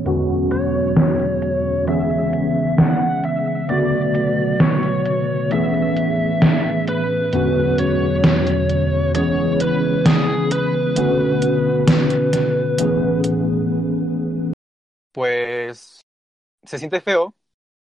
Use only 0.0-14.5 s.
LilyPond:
<<
  \new Staff \with { instrumentName = "Lead electric guitar" } { \time 4/4 \key a \major \tempo 4 = 66 r8 cis''4. e''4 fis''8 e''8 | d''4 cis''4 e''4. b'8~ | b'8 cis''4. cis''8 b'8 gis'8 b'8~ | b'2~ b'8 r4. | }
  \new Staff \with { instrumentName = "Tine electric piano" } { \time 4/4 \key a \major <e, d gis b cis' fis'>2 <e gis b cis' gis'>2 | <cis d a b fis'>2 <e a b cis' gis'>2 | <e, d gis b cis' fis'>2 <e gis b cis' gis'>2 | <d a b cis' fis'>2 <e a b cis' gis'>4 r4 | }
  \new Staff \with { instrumentName = "Ambient pad" } { \clef bass \time 4/4 \key a \major << { <e, b, cis''>2 e''2 | b'1 | <e, b, cis''>2 e'2 | d2 r2 | } \\ { <d fis gis'>2 <cis b>2 | <b, fis a>2 <a, gis'>2 | <d fis>2 <cis b>2 | <b, a cis'>2 <a, gis'>4 r4 | } >> }
  \new DrumStaff \with { instrumentName = "Drums" } \drummode { \time 4/4 hh8 hh8 <hh sn>16 hh16 hh8 hh8 hh8 <hh sn>8 hh8 | hh8 hh8 <hh sn>16 hh16 hh8 hh8 hh8 <hh sn>8 hh8 | hh8 hh8 <hh sn>16 hh16 hh8 hh8 hh8 <hh sn>8 hh8 | hh8 hh8 <hh sn>16 hh16 <hh sn>8 hh8 hh8 r4 | }
>>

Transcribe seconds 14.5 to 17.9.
pues se siente feo